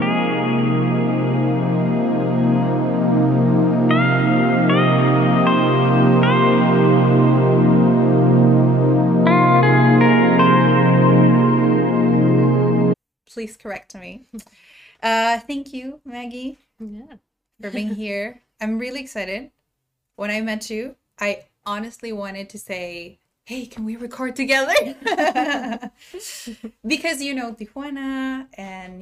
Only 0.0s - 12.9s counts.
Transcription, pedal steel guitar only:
0.02 G#4
3.91 F5
4.70 D#5
5.47 C5
6.23 C5
9.27 F4
9.63 G#4
10.01 A#4
10.39 C5

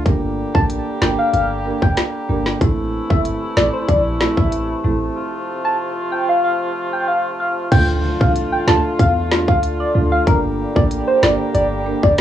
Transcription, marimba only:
0.05 A#3 D4 G4 A#4
0.54 A#3 D4 G4 A#4
1.01 A#3 D4 G4 A#4
1.65 A#3 D4 G4 A#4
2.29 A#3 D4 G4 A#4
2.61 A3 C4 E4 A4
3.10 A3 C4 E4 A4
3.57 A3 C4 E4 A4
4.20 A3 C4 E4 A4
4.84 A3 C4 E4 A4
7.71 A3 D4 F4 A4
8.20 A3 D4 F4 A4
8.67 A3 D4 F4 A4
9.31 A3 D4 F4 A4
9.95 A3 D4 F4 A4
10.27 A#3 D4 G4 A#4
10.75 A#3 D4 G4 A#4
11.22 A#3 D4 G4 A#4
11.86 A#3 D4 G4 A#4

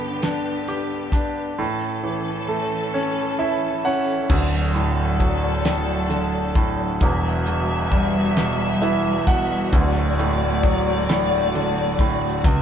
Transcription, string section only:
Already playing: D3 B3 G4
1.58 E3 C#4 A4
4.29 F#3 D4 A4
7.01 G3 F#4 E5
9.73 A3 D5
12.45 C#3 A3 E5

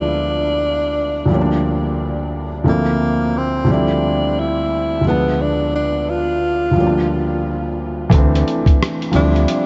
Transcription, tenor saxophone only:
Already playing: D4
2.69 A#3
3.37 C4
3.71 D4
4.39 E4
5.08 B3
5.41 D4
5.75 D4
6.10 F4
9.15 D4
9.50 D4

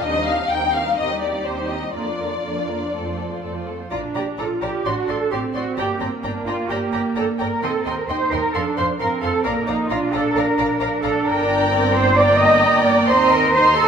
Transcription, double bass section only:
0.04 D#2
0.51 D#2
0.98 D#2
1.45 D#2
1.95 F2
2.44 F2
2.94 F2
3.43 F2
3.91 A#1
4.15 A#1
4.38 A#1
4.62 A#1
4.85 A1
5.08 A1
5.32 A1
5.54 A1
5.77 G1
6.00 G1
6.23 G1
6.46 G1
6.70 G1
6.93 G1
7.16 G1
7.40 G1
7.62 D#2
7.85 D#2
8.08 D#2
8.32 D#2
8.54 F2
8.77 F2
9.00 F2
9.23 F2
9.46 A#1
9.68 A#1
9.90 A#1
10.13 A#1
10.35 A#1
10.58 A#1
10.80 A#1
11.03 A#1
11.25 G1
13.09 D#2

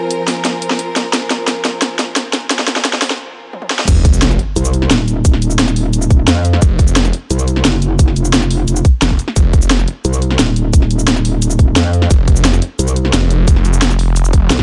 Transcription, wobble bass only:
4.56 C2
4.90 D#1
6.28 F2
7.30 C2
7.65 F#1
8.16 F1
8.68 F1
10.05 C2
10.39 D#1
11.76 F2
12.79 C2
14.50 C2

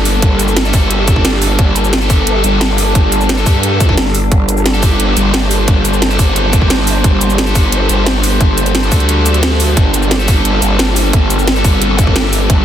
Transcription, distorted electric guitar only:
Already playing: A#3 D4 G4 A4
0.65 A#3 D4 G4 A4
2.01 A#3 D4 G4 A4
3.37 A#3 D4 G4 A4
3.89 A#3 D4 G4 A4
4.74 A#3 D4 G4 A4
6.10 A#3 D4 G4 A4
7.46 A#3 D4 G4 A4
8.83 A#3 D4 G4 A4
10.19 A#3 D4 G4 A4
11.56 A#3 D4 G4 A4

